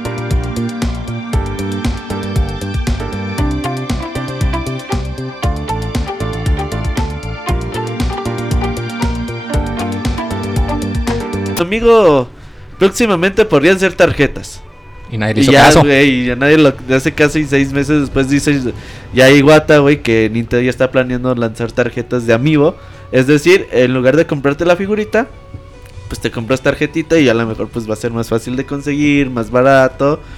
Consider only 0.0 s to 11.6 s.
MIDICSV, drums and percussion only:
0, 0, Header, 1, 2, 480
1, 0, Start_track
1, 0, Tempo, 512821
1, 1246, Time_signature, 4, 2, 24, 8
1, 10853, End_track
2, 0, Start_track
2, 0, Title_t, "Drums"
2, 48, Note_on_c, 9, 42, 63
2, 141, Note_off_c, 9, 42, 0
2, 168, Note_on_c, 9, 42, 36
2, 261, Note_off_c, 9, 42, 0
2, 287, Note_on_c, 9, 36, 124
2, 287, Note_on_c, 9, 42, 84
2, 381, Note_off_c, 9, 36, 0
2, 381, Note_off_c, 9, 42, 0
2, 408, Note_on_c, 9, 42, 37
2, 501, Note_off_c, 9, 42, 0
2, 528, Note_on_c, 9, 42, 62
2, 622, Note_off_c, 9, 42, 0
2, 647, Note_on_c, 9, 42, 38
2, 741, Note_off_c, 9, 42, 0
2, 767, Note_on_c, 9, 36, 122
2, 767, Note_on_c, 9, 38, 121
2, 767, Note_on_c, 9, 42, 85
2, 860, Note_off_c, 9, 38, 0
2, 860, Note_off_c, 9, 42, 0
2, 861, Note_off_c, 9, 36, 0
2, 886, Note_on_c, 9, 42, 37
2, 980, Note_off_c, 9, 42, 0
2, 1007, Note_on_c, 9, 42, 39
2, 1101, Note_off_c, 9, 42, 0
2, 1247, Note_on_c, 9, 36, 120
2, 1247, Note_on_c, 9, 42, 86
2, 1340, Note_off_c, 9, 42, 0
2, 1341, Note_off_c, 9, 36, 0
2, 1367, Note_on_c, 9, 42, 36
2, 1461, Note_off_c, 9, 42, 0
2, 1487, Note_on_c, 9, 42, 64
2, 1580, Note_off_c, 9, 42, 0
2, 1607, Note_on_c, 9, 42, 37
2, 1701, Note_off_c, 9, 42, 0
2, 1727, Note_on_c, 9, 36, 118
2, 1727, Note_on_c, 9, 38, 125
2, 1727, Note_on_c, 9, 42, 90
2, 1821, Note_off_c, 9, 36, 0
2, 1821, Note_off_c, 9, 38, 0
2, 1821, Note_off_c, 9, 42, 0
2, 1847, Note_on_c, 9, 42, 37
2, 1941, Note_off_c, 9, 42, 0
2, 1967, Note_on_c, 9, 42, 62
2, 2061, Note_off_c, 9, 42, 0
2, 2087, Note_on_c, 9, 42, 35
2, 2181, Note_off_c, 9, 42, 0
2, 2207, Note_on_c, 9, 36, 124
2, 2207, Note_on_c, 9, 42, 85
2, 2300, Note_off_c, 9, 36, 0
2, 2301, Note_off_c, 9, 42, 0
2, 2327, Note_on_c, 9, 42, 36
2, 2421, Note_off_c, 9, 42, 0
2, 2447, Note_on_c, 9, 42, 60
2, 2540, Note_off_c, 9, 42, 0
2, 2567, Note_on_c, 9, 36, 64
2, 2567, Note_on_c, 9, 42, 36
2, 2660, Note_off_c, 9, 36, 0
2, 2660, Note_off_c, 9, 42, 0
2, 2686, Note_on_c, 9, 38, 115
2, 2686, Note_on_c, 9, 42, 86
2, 2687, Note_on_c, 9, 36, 121
2, 2779, Note_off_c, 9, 38, 0
2, 2779, Note_off_c, 9, 42, 0
2, 2780, Note_off_c, 9, 36, 0
2, 2805, Note_on_c, 9, 42, 37
2, 2899, Note_off_c, 9, 42, 0
2, 2926, Note_on_c, 9, 42, 36
2, 3020, Note_off_c, 9, 42, 0
2, 3165, Note_on_c, 9, 42, 88
2, 3167, Note_on_c, 9, 36, 115
2, 3258, Note_off_c, 9, 42, 0
2, 3260, Note_off_c, 9, 36, 0
2, 3285, Note_on_c, 9, 42, 36
2, 3379, Note_off_c, 9, 42, 0
2, 3406, Note_on_c, 9, 42, 61
2, 3500, Note_off_c, 9, 42, 0
2, 3527, Note_on_c, 9, 42, 37
2, 3620, Note_off_c, 9, 42, 0
2, 3646, Note_on_c, 9, 38, 120
2, 3646, Note_on_c, 9, 42, 90
2, 3647, Note_on_c, 9, 36, 110
2, 3740, Note_off_c, 9, 38, 0
2, 3740, Note_off_c, 9, 42, 0
2, 3741, Note_off_c, 9, 36, 0
2, 3767, Note_on_c, 9, 42, 38
2, 3861, Note_off_c, 9, 42, 0
2, 3888, Note_on_c, 9, 42, 63
2, 3981, Note_off_c, 9, 42, 0
2, 4008, Note_on_c, 9, 42, 38
2, 4101, Note_off_c, 9, 42, 0
2, 4127, Note_on_c, 9, 36, 119
2, 4127, Note_on_c, 9, 42, 84
2, 4221, Note_off_c, 9, 36, 0
2, 4221, Note_off_c, 9, 42, 0
2, 4247, Note_on_c, 9, 42, 38
2, 4341, Note_off_c, 9, 42, 0
2, 4367, Note_on_c, 9, 42, 62
2, 4460, Note_off_c, 9, 42, 0
2, 4487, Note_on_c, 9, 42, 37
2, 4581, Note_off_c, 9, 42, 0
2, 4607, Note_on_c, 9, 36, 115
2, 4607, Note_on_c, 9, 38, 114
2, 4607, Note_on_c, 9, 42, 86
2, 4700, Note_off_c, 9, 38, 0
2, 4700, Note_off_c, 9, 42, 0
2, 4701, Note_off_c, 9, 36, 0
2, 4727, Note_on_c, 9, 42, 36
2, 4820, Note_off_c, 9, 42, 0
2, 4847, Note_on_c, 9, 42, 37
2, 4941, Note_off_c, 9, 42, 0
2, 5087, Note_on_c, 9, 42, 88
2, 5088, Note_on_c, 9, 36, 114
2, 5180, Note_off_c, 9, 42, 0
2, 5181, Note_off_c, 9, 36, 0
2, 5208, Note_on_c, 9, 42, 37
2, 5301, Note_off_c, 9, 42, 0
2, 5327, Note_on_c, 9, 42, 65
2, 5420, Note_off_c, 9, 42, 0
2, 5448, Note_on_c, 9, 42, 37
2, 5541, Note_off_c, 9, 42, 0
2, 5567, Note_on_c, 9, 38, 114
2, 5567, Note_on_c, 9, 42, 91
2, 5568, Note_on_c, 9, 36, 110
2, 5660, Note_off_c, 9, 38, 0
2, 5660, Note_off_c, 9, 42, 0
2, 5661, Note_off_c, 9, 36, 0
2, 5687, Note_on_c, 9, 42, 38
2, 5781, Note_off_c, 9, 42, 0
2, 5806, Note_on_c, 9, 42, 63
2, 5900, Note_off_c, 9, 42, 0
2, 5927, Note_on_c, 9, 42, 38
2, 6021, Note_off_c, 9, 42, 0
2, 6047, Note_on_c, 9, 36, 119
2, 6047, Note_on_c, 9, 42, 86
2, 6141, Note_off_c, 9, 36, 0
2, 6141, Note_off_c, 9, 42, 0
2, 6168, Note_on_c, 9, 42, 39
2, 6262, Note_off_c, 9, 42, 0
2, 6287, Note_on_c, 9, 42, 65
2, 6381, Note_off_c, 9, 42, 0
2, 6407, Note_on_c, 9, 36, 59
2, 6408, Note_on_c, 9, 42, 39
2, 6501, Note_off_c, 9, 36, 0
2, 6502, Note_off_c, 9, 42, 0
2, 6527, Note_on_c, 9, 36, 114
2, 6527, Note_on_c, 9, 38, 115
2, 6527, Note_on_c, 9, 42, 87
2, 6620, Note_off_c, 9, 38, 0
2, 6620, Note_off_c, 9, 42, 0
2, 6621, Note_off_c, 9, 36, 0
2, 6646, Note_on_c, 9, 42, 38
2, 6740, Note_off_c, 9, 42, 0
2, 6767, Note_on_c, 9, 42, 38
2, 6860, Note_off_c, 9, 42, 0
2, 7007, Note_on_c, 9, 36, 108
2, 7007, Note_on_c, 9, 42, 93
2, 7100, Note_off_c, 9, 42, 0
2, 7101, Note_off_c, 9, 36, 0
2, 7126, Note_on_c, 9, 42, 40
2, 7220, Note_off_c, 9, 42, 0
2, 7246, Note_on_c, 9, 42, 65
2, 7340, Note_off_c, 9, 42, 0
2, 7367, Note_on_c, 9, 42, 40
2, 7461, Note_off_c, 9, 42, 0
2, 7487, Note_on_c, 9, 36, 106
2, 7487, Note_on_c, 9, 38, 114
2, 7487, Note_on_c, 9, 42, 98
2, 7581, Note_off_c, 9, 36, 0
2, 7581, Note_off_c, 9, 38, 0
2, 7581, Note_off_c, 9, 42, 0
2, 7607, Note_on_c, 9, 42, 41
2, 7700, Note_off_c, 9, 42, 0
2, 7726, Note_on_c, 9, 42, 66
2, 7820, Note_off_c, 9, 42, 0
2, 7846, Note_on_c, 9, 42, 41
2, 7940, Note_off_c, 9, 42, 0
2, 7967, Note_on_c, 9, 36, 114
2, 7967, Note_on_c, 9, 42, 89
2, 8060, Note_off_c, 9, 42, 0
2, 8061, Note_off_c, 9, 36, 0
2, 8086, Note_on_c, 9, 42, 40
2, 8180, Note_off_c, 9, 42, 0
2, 8206, Note_on_c, 9, 42, 67
2, 8300, Note_off_c, 9, 42, 0
2, 8326, Note_on_c, 9, 42, 40
2, 8420, Note_off_c, 9, 42, 0
2, 8445, Note_on_c, 9, 38, 110
2, 8445, Note_on_c, 9, 42, 92
2, 8447, Note_on_c, 9, 36, 113
2, 8539, Note_off_c, 9, 38, 0
2, 8539, Note_off_c, 9, 42, 0
2, 8541, Note_off_c, 9, 36, 0
2, 8566, Note_on_c, 9, 42, 40
2, 8659, Note_off_c, 9, 42, 0
2, 8686, Note_on_c, 9, 42, 41
2, 8780, Note_off_c, 9, 42, 0
2, 8926, Note_on_c, 9, 42, 93
2, 8927, Note_on_c, 9, 36, 112
2, 9019, Note_off_c, 9, 42, 0
2, 9020, Note_off_c, 9, 36, 0
2, 9046, Note_on_c, 9, 42, 41
2, 9139, Note_off_c, 9, 42, 0
2, 9167, Note_on_c, 9, 42, 69
2, 9260, Note_off_c, 9, 42, 0
2, 9287, Note_on_c, 9, 42, 41
2, 9381, Note_off_c, 9, 42, 0
2, 9406, Note_on_c, 9, 38, 117
2, 9406, Note_on_c, 9, 42, 98
2, 9407, Note_on_c, 9, 36, 109
2, 9500, Note_off_c, 9, 36, 0
2, 9500, Note_off_c, 9, 38, 0
2, 9500, Note_off_c, 9, 42, 0
2, 9526, Note_on_c, 9, 42, 42
2, 9620, Note_off_c, 9, 42, 0
2, 9647, Note_on_c, 9, 42, 66
2, 9740, Note_off_c, 9, 42, 0
2, 9766, Note_on_c, 9, 42, 41
2, 9860, Note_off_c, 9, 42, 0
2, 9886, Note_on_c, 9, 36, 111
2, 9886, Note_on_c, 9, 42, 91
2, 9980, Note_off_c, 9, 36, 0
2, 9980, Note_off_c, 9, 42, 0
2, 10007, Note_on_c, 9, 42, 39
2, 10101, Note_off_c, 9, 42, 0
2, 10126, Note_on_c, 9, 42, 70
2, 10220, Note_off_c, 9, 42, 0
2, 10246, Note_on_c, 9, 36, 59
2, 10246, Note_on_c, 9, 42, 41
2, 10340, Note_off_c, 9, 36, 0
2, 10340, Note_off_c, 9, 42, 0
2, 10365, Note_on_c, 9, 38, 113
2, 10365, Note_on_c, 9, 42, 95
2, 10459, Note_off_c, 9, 38, 0
2, 10459, Note_off_c, 9, 42, 0
2, 10486, Note_on_c, 9, 42, 43
2, 10580, Note_off_c, 9, 42, 0
2, 10606, Note_on_c, 9, 42, 41
2, 10699, Note_off_c, 9, 42, 0
2, 10726, Note_on_c, 9, 42, 37
2, 10820, Note_off_c, 9, 42, 0
2, 10853, End_track
0, 0, End_of_file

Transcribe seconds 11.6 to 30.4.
amigo próximamente podrían ser tarjetas. Y nadie le Y hizo ya, caso. güey, y ya nadie lo hace y 6 meses después dice ya Iwata, güey, que Nintendo ya está planeando lanzar tarjetas de amiibo. Es decir, en lugar de comprarte la figurita, pues te compras tarjetita y a lo mejor pues va a ser más fácil de conseguir, más barato